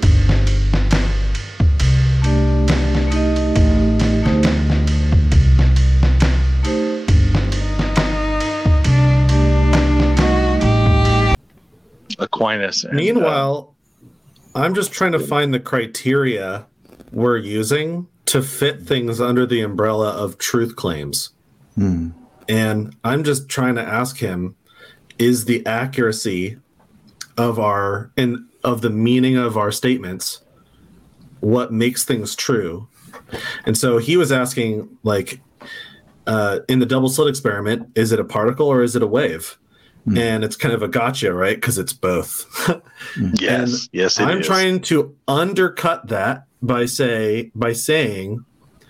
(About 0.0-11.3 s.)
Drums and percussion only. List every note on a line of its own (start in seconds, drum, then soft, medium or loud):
0.02 kick loud
0.02 ride medium
0.29 snare medium
0.47 ride medium
0.74 snare medium
0.91 snare loud
0.91 ride medium
1.35 ride medium
1.60 kick loud
1.80 ride medium
2.24 ride medium
2.68 snare loud
2.68 ride medium
2.95 snare medium
3.12 ride medium
3.36 ride soft
3.56 kick loud
3.56 ride medium
3.99 snare soft
3.99 ride medium
4.26 snare soft
4.43 snare loud
4.43 ride medium
4.70 snare soft
4.87 ride medium
5.12 kick medium
5.32 kick loud
5.32 ride medium
5.59 snare soft
5.76 ride medium
6.03 snare soft
6.20 snare loud
6.20 ride medium
6.65 ride medium
7.08 kick loud
7.08 ride medium
7.35 snare medium
7.52 ride medium
7.79 snare medium
7.96 snare loud
7.96 ride medium
7.96 darbuka tek medium
8.40 ride medium
8.65 kick loud
8.84 ride medium
9.29 ride medium
9.73 snare loud
9.73 ride medium
9.73 darbuka tek medium
10.00 snare soft
10.17 snare loud
10.17 ride medium
10.61 ride medium
10.86 kick medium
11.05 ride medium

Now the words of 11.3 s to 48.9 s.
Aquinas. And, uh, Meanwhile, I'm just trying to find the criteria we're using to fit things under the umbrella of truth claims. Hmm. And I'm just trying to ask him is the accuracy of our and of the meaning of our statements what makes things true? And so he was asking like uh, in the double slit experiment, is it a particle or is it a wave? And it's kind of a gotcha, right? Because it's both. yes, yes, it I'm is. trying to undercut that by say by saying